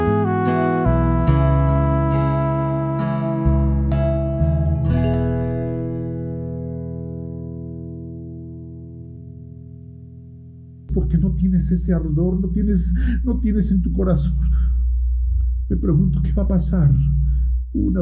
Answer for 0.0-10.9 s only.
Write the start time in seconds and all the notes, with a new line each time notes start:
Already playing: E3 B3 E4 G#4
0.07 G#2
0.25 F#4
0.45 E3 B3 E4 G#4
0.85 B1 E4
1.27 C#2 C#3 E3 C#4 E4 G#4
1.69 G#3
2.11 C#3 E3 C#4 E4 G#4
2.99 E3 G#3 C#4 E4 G#4
3.45 C#2
3.92 C#3 C#4 E4 G#4 E5
4.40 D#2
4.66 E2
4.75 B2
4.85 E3
4.89 E1 B3
4.93 B3 E4 G#4
5.04 G#4
5.14 E5